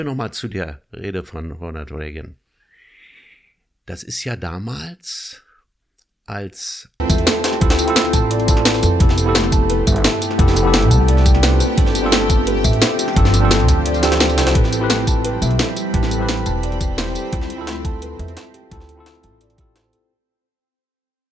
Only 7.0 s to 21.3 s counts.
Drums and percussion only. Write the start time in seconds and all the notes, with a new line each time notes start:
7.09 kick, closed hi-hat, tambourine
7.18 closed hi-hat
7.27 snare, closed hi-hat
7.44 snare, closed hi-hat, tambourine
7.53 snare
7.61 kick, closed hi-hat
7.70 snare, closed hi-hat
7.79 snare, closed hi-hat, tambourine
7.88 closed hi-hat
7.96 snare, closed hi-hat, tambourine
8.05 snare, closed hi-hat
8.13 kick, snare, closed hi-hat, tambourine
8.31 closed hi-hat
8.40 closed hi-hat
8.48 kick, closed hi-hat, tambourine
8.57 snare
8.65 snare, closed hi-hat
8.74 snare, tambourine
8.83 closed hi-hat, tambourine
9.00 kick, closed hi-hat
9.09 snare
9.18 closed hi-hat, tambourine
9.35 snare, closed hi-hat, tambourine
9.44 snare
9.52 kick, closed hi-hat, tambourine
9.70 closed hi-hat
9.87 kick, closed hi-hat, tambourine
9.96 closed hi-hat
10.04 snare, closed hi-hat
10.22 closed hi-hat, tambourine
10.31 snare
10.39 kick, closed hi-hat
10.48 snare
10.56 snare, closed hi-hat, tambourine
10.74 snare, closed hi-hat, tambourine
10.82 snare, closed hi-hat
10.91 kick, closed hi-hat, tambourine
11.08 closed hi-hat
11.17 snare
11.26 kick, closed hi-hat, tambourine
11.35 snare
11.43 snare, closed hi-hat
11.60 closed hi-hat, tambourine
11.78 kick, closed hi-hat
11.86 snare
11.95 closed hi-hat, tambourine
12.12 snare, closed hi-hat, tambourine
12.21 snare
12.30 kick, closed hi-hat, tambourine
12.47 closed hi-hat
12.64 kick, closed hi-hat, tambourine
12.73 closed hi-hat
12.82 snare, closed hi-hat
12.99 closed hi-hat, tambourine
13.08 snare
13.16 kick, closed hi-hat
13.25 snare
13.34 snare, closed hi-hat, tambourine
13.51 snare, closed hi-hat, tambourine
13.60 snare, closed hi-hat
13.68 kick, snare, closed hi-hat, tambourine
13.86 closed hi-hat
13.94 closed hi-hat, tambourine
14.03 snare, closed hi-hat, tambourine
14.12 snare, closed hi-hat
14.20 snare, closed hi-hat
14.29 tambourine
14.38 snare, closed hi-hat, tambourine
14.47 snare, closed hi-hat
14.55 kick, closed hi-hat
14.64 snare
14.72 closed hi-hat, tambourine
14.90 snare, closed hi-hat
15.07 kick, closed hi-hat, tambourine
15.25 closed hi-hat
15.42 closed hi-hat, tambourine
15.51 closed hi-hat
15.59 snare, closed hi-hat
15.76 closed hi-hat, tambourine
15.94 kick, closed hi-hat
16.03 snare
16.11 closed hi-hat, tambourine
16.29 snare, closed hi-hat
16.37 closed hi-hat
16.46 closed hi-hat, tambourine
16.63 closed hi-hat
16.72 closed hi-hat
16.81 kick, closed hi-hat, tambourine
16.98 snare, closed hi-hat
17.07 snare
17.15 closed hi-hat, tambourine
17.33 kick, closed hi-hat
17.41 snare
17.50 closed hi-hat
17.67 snare, closed hi-hat
17.85 kick, closed hi-hat
18.02 closed hi-hat
18.19 closed hi-hat
18.28 closed hi-hat
18.37 snare, closed hi-hat
18.54 closed hi-hat
18.71 kick, closed hi-hat
18.80 snare
18.89 closed hi-hat
19.06 snare, closed hi-hat
19.15 closed hi-hat
19.23 closed hi-hat
19.41 closed hi-hat
19.50 closed hi-hat
19.58 kick, closed hi-hat
19.76 snare, closed hi-hat
19.93 closed hi-hat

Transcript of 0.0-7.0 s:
will noch mal zu der Rede von Ronald Reagan. Das ist ja damals als